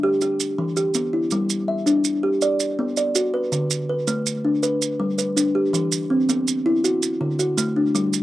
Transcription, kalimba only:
0.03 G4
0.22 G4
0.58 E3
0.77 G4
0.95 B3
1.13 E4
1.32 G3
1.68 E5
1.86 D4
2.23 G4
2.42 D5
2.79 B3
2.97 D5
3.15 F#4
3.34 B4
3.52 D3
3.89 B4
4.07 A3
4.45 D4
4.63 B4
5.00 G3
5.18 B4
5.36 D4
5.55 G4
5.73 E3
6.10 C4
6.29 B3
6.66 E4
6.84 F#4
7.21 D3
7.39 F#4
7.58 A3
7.76 D4
7.95 G3

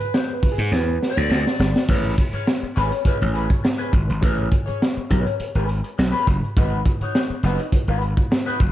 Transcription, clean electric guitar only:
Already playing: B4
0.14 C5
0.32 B4
0.52 G#4
0.72 B4
1.10 D5
1.89 C#4 G#4 B4
2.18 muted clean electric guitar stroke
2.33 C#4 G#4 C#5
2.63 muted clean electric guitar stroke
2.76 C#4 G#4 B4
2.92 muted clean electric guitar stroke
3.05 C#4 G#4 B4
3.19 muted clean electric guitar stroke
3.33 C#4 G#4 B4
3.49 muted clean electric guitar stroke
3.63 muted clean electric guitar stroke
3.78 C#4 G#4 B4
3.92 muted clean electric guitar stroke
4.07 muted clean electric guitar stroke
4.21 C#4 G#4 B4
4.51 muted clean electric guitar stroke
4.66 C#4 G#4 C#5
4.96 muted clean electric guitar stroke
5.10 C#4 G#4 B4
5.26 muted clean electric guitar stroke
5.40 muted clean electric guitar stroke
5.56 C#4 G#4 B4
5.68 muted clean electric guitar stroke
5.84 muted clean electric guitar stroke
5.98 muted clean electric guitar stroke
6.12 C#4 G#4 B4
6.26 muted clean electric guitar stroke
6.43 muted clean electric guitar stroke
6.57 D#4 F#4 B4
6.86 muted clean electric guitar stroke
7.02 D#4 F#4 C#5
7.31 muted clean electric guitar stroke
7.44 D#4 F#4 B4
7.61 muted clean electric guitar stroke
7.74 muted clean electric guitar stroke
7.88 D#4 F#4 B4
8.03 muted clean electric guitar stroke
8.17 muted clean electric guitar stroke
8.31 muted clean electric guitar stroke
8.46 D#4 F#4 B4
8.59 muted clean electric guitar stroke

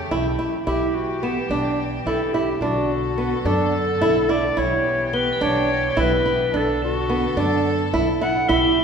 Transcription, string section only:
Already playing: C#3 A3 G4
0.65 E3 B3 G4
2.61 D3 A4
4.57 E3 G4
6.53 D3 A4
8.50 E3 G4

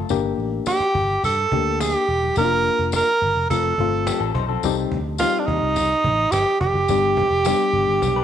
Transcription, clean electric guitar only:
4.07 G4
4.20 C4 A4
4.35 D#4 C5
4.48 C4 A4
8.16 D4 B4

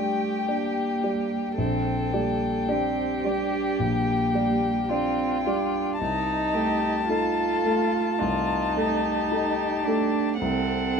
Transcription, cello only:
Already playing: A3
0.48 A#3
1.58 C4
2.13 A#3
2.71 C4
3.26 D4
3.81 A#3
4.91 C4
5.47 D4
5.99 D#4
7.08 F4
8.19 D#4
9.86 D4
10.42 C4

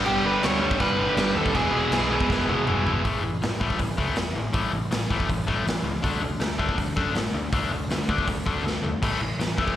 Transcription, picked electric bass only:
0.05 G1
0.24 G1
0.43 D2
0.80 G1
1.17 G1
1.34 D#2
1.55 E1
1.72 E1
1.91 B1
2.30 E1
2.65 E1
2.83 G#1
3.05 A1
3.22 A1
3.41 A1
3.79 A1
3.98 C#2
4.17 E2
4.35 A1
4.54 A1
4.73 A1
4.91 A1
5.11 A1
5.29 A1
5.48 A1
5.66 A1
5.83 C#2
6.04 D2
6.21 D2
6.39 D2
6.78 D2
6.97 F#2
7.15 A2
7.33 D2
7.53 D2
7.70 D2
7.88 D2
8.09 D2
8.28 D2
8.46 D2
8.63 D2
8.82 D2
9.03 A1
9.20 A1
9.38 A1

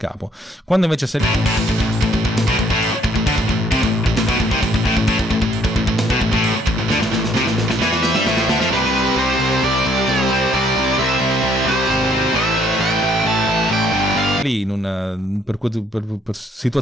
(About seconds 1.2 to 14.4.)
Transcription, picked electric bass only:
1.23 A1
1.35 A1
1.45 A1
1.57 A1
1.69 A1
1.80 A1
2.02 A1
2.14 A1
2.26 A1
2.48 B1
2.59 A1
2.70 A1
2.93 muted picked electric bass stroke
3.04 A1
3.16 A1
3.27 D2
3.38 A1
3.49 A1
3.72 C2
3.83 A1
4.06 A1
4.16 A1
4.29 B1
4.40 A1
4.51 C2
4.63 A1
4.74 A1
4.85 A1
4.97 A1
5.08 A1
5.20 A1
5.31 A1
5.42 A1
5.64 A1
5.76 A1
5.87 A1
6.10 B1
6.21 A1
6.32 A1
6.56 muted picked electric bass stroke
6.68 A1
6.78 A1
6.89 D2
7.00 A1
7.11 A1
7.34 C2
7.46 A1
7.70 A1
7.81 E2
8.14 G2
8.26 A1
8.48 D2
8.60 F2
8.70 C2
9.16 C2
9.39 C2
9.63 C2
9.86 C2
10.08 C2
10.54 C2
10.76 C2
10.98 C2
11.20 C2
11.43 C2
11.65 C2
11.88 G#1
12.34 A1
12.79 A1
13.02 A1
13.25 A1
13.47 A1
13.70 A1
13.92 G1
14.15 G1
14.38 G1

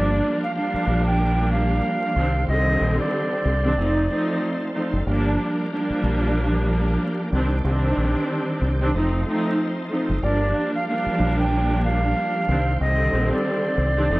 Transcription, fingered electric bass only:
Already playing: G1
0.74 muted fingered electric bass stroke
0.87 A#1
2.16 C2
2.48 C2
2.81 A#1
3.45 C2
3.78 F1
4.93 F#1
5.07 G1
5.90 muted fingered electric bass stroke
6.03 A#1
7.32 C2
7.65 C2
7.97 A#1
8.62 C2
8.94 F1
10.09 F#1
10.23 G1
11.06 muted fingered electric bass stroke
11.20 A#1
12.49 C2
12.81 C2
13.13 A#1
13.78 C2
14.10 F1

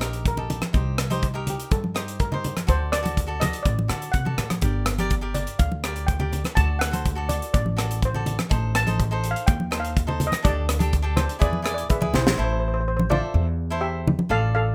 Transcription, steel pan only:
Already playing: C5
0.28 A#4
1.50 G4
1.72 A4
2.20 A#4
2.69 C5
2.92 D5
3.40 D#5
3.63 D5
4.12 F#5
5.34 D5
5.59 F5
6.07 G5
6.55 A5
6.79 F#5
7.29 D5
7.54 D5
8.05 C5
8.76 A5
9.31 F5
9.47 G5
9.80 F5
10.27 D#5
10.45 D5
11.16 C5
11.41 D5
11.74 D5
11.89 G#4 B4 E5
12.15 E4 C5
12.22 C5
12.30 C5
12.38 C5
12.44 C5
12.52 C5
12.60 C5
12.68 C5
12.74 C5
12.81 C5
12.88 C5
12.97 C5
13.10 F4 D5
13.81 G4 E5
14.31 A4 F5
14.55 A4 F5

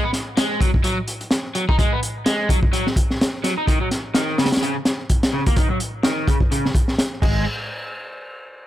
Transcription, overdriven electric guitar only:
0.04 B3
0.37 G#3
0.61 F#3
0.84 F#3
1.55 F#3
1.69 D#4
1.79 G#3
1.92 B3
2.26 G#3
2.50 F#3
2.73 F#3
3.44 F#3
3.58 D#4
3.67 D#3
3.81 F#3
4.15 D#3
4.38 C#3
4.62 C#3
5.33 C#3
5.46 A#3
5.56 D#3
5.70 F#3
6.04 D#3
6.28 C#3
6.51 C#3
7.22 G#3

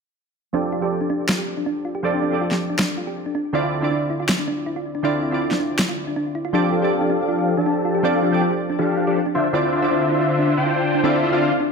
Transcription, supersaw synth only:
6.54 F3 D4 G4 A4 F5
6.72 F3 D4 G4 A4 F5
6.82 F3 D4 G4 A4 F5
7.57 F3 D4 G4 A4 A5
8.04 F3 D4 G4 A4 F5
8.22 F3 D4 G4 A4 F5
8.32 F3 D4 G4 A4 G5
8.79 F3 D4 G4 A4 F5
9.07 F3 D4 G4 A4 D5
9.35 D3 D4 F4 C5 E5
9.54 D3 D4 F4 C5 E5
9.72 D3 D4 F4 C5 E5
9.82 D3 D4 F4 C5 E5
10.57 D3 D4 F4 C5 G5
11.04 D3 D4 F4 C5 E5
11.23 D3 D4 F4 C5 E5
11.32 D3 D4 F4 C5 F5

